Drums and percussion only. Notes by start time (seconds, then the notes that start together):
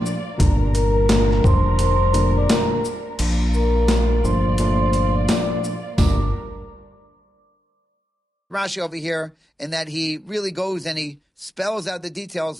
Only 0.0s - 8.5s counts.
0.06 shaker
0.40 kick, closed hi-hat
0.75 closed hi-hat, shaker
1.09 snare, closed hi-hat, tambourine
1.31 snare
1.44 kick, shaker
1.79 closed hi-hat
2.14 closed hi-hat, shaker
2.49 snare, closed hi-hat, tambourine
2.85 shaker
3.19 closed hi-hat, crash
3.54 shaker
3.88 snare, closed hi-hat, tambourine
4.25 shaker
4.58 closed hi-hat
4.93 closed hi-hat, shaker
5.29 snare, closed hi-hat, tambourine
5.64 shaker
5.98 kick, snare, tambourine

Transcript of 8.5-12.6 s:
Rashi over here and that he really goes and he spells out the details